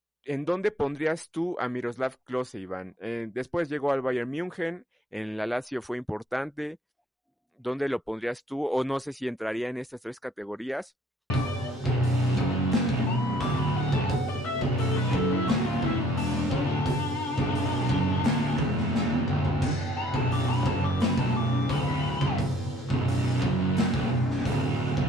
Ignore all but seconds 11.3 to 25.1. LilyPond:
<<
  \new Staff \with { instrumentName = "Lead electric guitar" } { \time 4/4 \key b \minor \tempo 4 = 87 d''8 r2 b''8 d'''16 b''16 fis''16 a''16 | fis''16 d''16 e''16 d''16 a'16 b'16 a'16 e'16 fis'16 eis'16 e'16 r16 d'8 d'8~ | d'2~ d'8 r4. | r8 b''16 a''16 d'''16 b''16 a''16 d'''16 b''16 a''16 d'''8 b''4 |
r1 | }
  \new Staff \with { instrumentName = "Tonewheel organ" } { \time 4/4 \key b \minor << { <b b'>1~ | <b b'>1~ | <b b'>1~ | <b b'>1~ |
<b b'>1 | } \\ { fis'1~ | fis'1~ | fis'1 | e'1~ |
e'1 | } >> }
  \new Staff \with { instrumentName = "Distorted electric guitar" } { \clef bass \time 4/4 \key b \minor r8. b,,8. fis,8. b,,16 b,,8 d,8. b,,16 | r8. b,,8. fis,8 d,8 e,4 d,8 | r8. b,,8. fis,8 d,8 e,4 d,8 | r8. b,,8. fis,8. b,,16 b,,8 d,8. b,,16 |
r8. b,,8. fis,8. b,,16 b,,8 d,8. b,,16 | }
  \new Staff \with { instrumentName = "Distorted electric guitar" } { \clef bass \time 4/4 \key b \minor r8. b,,8. fis,8. b,,16 b,,8 d,8. b,,16 | r8. b,,8. fis,8 d,8 e,4 d,8 | r8. b,,8. fis,8 d,8 e,4 d,8 | r8. b,,8. fis,8. b,,16 b,,8 d,8. b,,16 |
r8. b,,8. fis,8. b,,16 b,,8 d,8. b,,16 | }
  \new Staff \with { instrumentName = "Fingered electric bass" } { \clef bass \time 4/4 \key b \minor r8. b,,,8. fis,,8. b,,,16 b,,,8 d,,8. b,,,16 | r8. b,,,8. fis,,8 d,,8 e,,4 d,,8 | r8. b,,,8. fis,,8 d,,8 e,,4 d,,8 | r8. b,,,8. fis,,8. b,,,16 b,,,8 d,,8. b,,,16 |
r8. b,,,8. fis,,8. b,,,16 b,,,8 d,,8. b,,,16 | }
  \new DrumStaff \with { instrumentName = "Drums" } \drummode { \time 4/4 <hho bd>8. bd16 hho8 bd8 <hho sn>16 bd8. <hho bd>8. bd16 | <hho bd>8. bd16 hho8 bd8 <hho sn>8 bd8 hho8 bd8 | <hho bd>8. bd16 hho8 bd8 <hho sn>8 bd16 sn16 sn16 tommh16 toml16 tomfh16 | <cymc bd>8. bd16 hho8 bd8 <hho sn>16 bd8. <hho bd>8. bd16 |
<hho bd>8. bd16 hho8 bd8 <hho sn>16 bd8 sn16 <hho bd>8. bd16 | }
>>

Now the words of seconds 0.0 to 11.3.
¿en dónde pondrías tú a Miroslav Klose, Iván? Eh, después llegó al Bayern München, en la Lazio fue importante. ¿Dónde lo pondrías tú? O no sé si entraría en estas tres categorías.